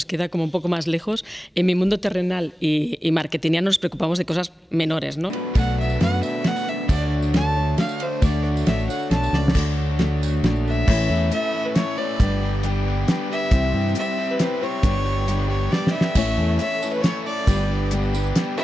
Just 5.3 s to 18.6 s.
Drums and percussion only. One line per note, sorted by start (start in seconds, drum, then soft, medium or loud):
5.33 ride medium
5.55 kick loud
5.55 ride medium
5.55 tambourine medium
5.90 tambourine medium
6.01 snare medium
6.01 ride medium
6.23 tambourine medium
6.44 snare medium
6.44 ride medium
6.56 tambourine medium
6.89 kick loud
6.89 ride medium
6.89 tambourine medium
7.23 tambourine medium
7.34 snare loud
7.34 ride medium
7.78 snare medium
7.78 ride medium
7.89 tambourine medium
8.00 ride medium
8.00 tambourine soft
8.22 kick loud
8.22 ride medium
8.22 tambourine loud
8.34 tambourine soft
8.45 tambourine soft
8.57 tambourine medium
8.67 snare medium
8.67 ride medium
8.79 tambourine soft
8.90 tambourine medium
9.11 snare medium
9.11 ride medium
9.24 tambourine medium
9.34 snare medium
9.34 tambourine soft
9.48 snare medium
9.55 kick loud
9.55 crash loud
9.55 tambourine medium
9.99 snare medium
9.99 ride medium
10.23 tambourine loud
10.44 snare medium
10.44 ride medium
10.56 tambourine soft
10.68 tambourine soft
10.88 kick loud
10.88 crash loud
11.32 closed hi-hat medium
11.75 snare medium
11.75 closed hi-hat medium
12.20 kick loud
12.20 closed hi-hat medium
12.63 closed hi-hat medium
13.08 snare medium
13.08 closed hi-hat medium
13.51 kick loud
13.51 closed hi-hat medium
13.95 closed hi-hat medium
14.39 snare medium
14.39 closed hi-hat medium
14.83 kick loud
14.83 closed hi-hat medium
15.28 closed hi-hat medium
15.73 snare medium
15.87 snare medium
16.01 snare loud
16.15 kick loud
16.15 tambourine loud
16.15 crash loud
16.59 closed hi-hat medium
16.59 tambourine soft
16.71 tambourine soft
16.83 tambourine loud
16.94 tambourine soft
17.04 snare medium
17.04 closed hi-hat medium
17.47 kick loud
17.47 closed hi-hat medium
17.47 tambourine loud
17.91 closed hi-hat medium
17.91 tambourine soft
18.03 tambourine soft
18.15 tambourine loud
18.25 tambourine soft
18.35 snare medium
18.35 closed hi-hat medium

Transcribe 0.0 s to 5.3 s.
queda como un poco más lejos, en mi mundo terrenal y, y marketingiano nos preocupamos de cosas menores, ¿no?